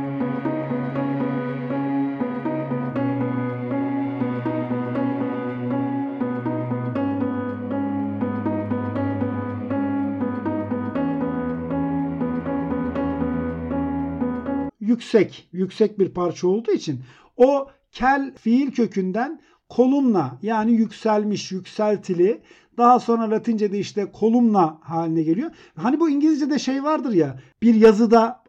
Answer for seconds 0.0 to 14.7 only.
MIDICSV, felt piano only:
0, 0, Header, 1, 2, 480
1, 0, Start_track
1, 0, Key_signature, 5, "minor"
1, 0, Tempo, 500000
1, 915, Time_signature, 4, 2, 24, 8
1, 14110, End_track
2, 0, Start_track
2, 0, Title_t, "Felt piano"
2, 0, Program_c, 0, 0
2, 194, Note_on_c, 0, 59, 83
2, 329, Note_off_c, 0, 59, 0
2, 431, Note_on_c, 0, 63, 93
2, 567, Note_off_c, 0, 63, 0
2, 672, Note_on_c, 0, 59, 76
2, 808, Note_off_c, 0, 59, 0
2, 915, Note_on_c, 0, 61, 98
2, 1050, Note_off_c, 0, 61, 0
2, 1151, Note_on_c, 0, 59, 84
2, 1422, Note_off_c, 0, 59, 0
2, 1633, Note_on_c, 0, 61, 83
2, 1904, Note_off_c, 0, 61, 0
2, 2112, Note_on_c, 0, 59, 86
2, 2248, Note_off_c, 0, 59, 0
2, 2353, Note_on_c, 0, 63, 94
2, 2488, Note_off_c, 0, 63, 0
2, 2596, Note_on_c, 0, 59, 79
2, 2731, Note_off_c, 0, 59, 0
2, 2838, Note_on_c, 0, 61, 101
2, 2972, Note_off_c, 0, 61, 0
2, 3076, Note_on_c, 0, 59, 89
2, 3346, Note_off_c, 0, 59, 0
2, 3558, Note_on_c, 0, 61, 84
2, 3827, Note_off_c, 0, 61, 0
2, 4034, Note_on_c, 0, 59, 87
2, 4170, Note_off_c, 0, 59, 0
2, 4276, Note_on_c, 0, 63, 92
2, 4410, Note_off_c, 0, 63, 0
2, 4514, Note_on_c, 0, 59, 80
2, 4649, Note_off_c, 0, 59, 0
2, 4752, Note_on_c, 0, 61, 99
2, 4888, Note_off_c, 0, 61, 0
2, 4993, Note_on_c, 0, 59, 83
2, 5264, Note_off_c, 0, 59, 0
2, 5476, Note_on_c, 0, 61, 83
2, 5746, Note_off_c, 0, 61, 0
2, 5956, Note_on_c, 0, 59, 87
2, 6091, Note_off_c, 0, 59, 0
2, 6197, Note_on_c, 0, 63, 85
2, 6331, Note_off_c, 0, 63, 0
2, 6435, Note_on_c, 0, 59, 72
2, 6570, Note_off_c, 0, 59, 0
2, 6675, Note_on_c, 0, 61, 103
2, 6810, Note_off_c, 0, 61, 0
2, 6916, Note_on_c, 0, 59, 86
2, 7186, Note_off_c, 0, 59, 0
2, 7397, Note_on_c, 0, 61, 81
2, 7667, Note_off_c, 0, 61, 0
2, 7880, Note_on_c, 0, 59, 85
2, 8014, Note_off_c, 0, 59, 0
2, 8116, Note_on_c, 0, 63, 91
2, 8251, Note_off_c, 0, 63, 0
2, 8357, Note_on_c, 0, 59, 84
2, 8491, Note_off_c, 0, 59, 0
2, 8596, Note_on_c, 0, 61, 97
2, 8731, Note_off_c, 0, 61, 0
2, 8837, Note_on_c, 0, 59, 82
2, 9106, Note_off_c, 0, 59, 0
2, 9315, Note_on_c, 0, 61, 87
2, 9585, Note_off_c, 0, 61, 0
2, 9797, Note_on_c, 0, 59, 83
2, 9932, Note_off_c, 0, 59, 0
2, 10036, Note_on_c, 0, 63, 95
2, 10171, Note_off_c, 0, 63, 0
2, 10277, Note_on_c, 0, 59, 80
2, 10412, Note_off_c, 0, 59, 0
2, 10514, Note_on_c, 0, 61, 97
2, 10649, Note_off_c, 0, 61, 0
2, 10757, Note_on_c, 0, 59, 84
2, 11027, Note_off_c, 0, 59, 0
2, 11235, Note_on_c, 0, 61, 90
2, 11505, Note_off_c, 0, 61, 0
2, 11717, Note_on_c, 0, 59, 86
2, 11851, Note_off_c, 0, 59, 0
2, 11959, Note_on_c, 0, 61, 88
2, 12093, Note_off_c, 0, 61, 0
2, 12196, Note_on_c, 0, 59, 83
2, 12330, Note_off_c, 0, 59, 0
2, 12435, Note_on_c, 0, 61, 99
2, 12570, Note_off_c, 0, 61, 0
2, 12676, Note_on_c, 0, 59, 83
2, 12946, Note_off_c, 0, 59, 0
2, 13157, Note_on_c, 0, 61, 83
2, 13427, Note_off_c, 0, 61, 0
2, 13637, Note_on_c, 0, 59, 79
2, 13772, Note_off_c, 0, 59, 0
2, 13880, Note_on_c, 0, 61, 84
2, 14014, Note_off_c, 0, 61, 0
2, 14110, End_track
0, 0, End_of_file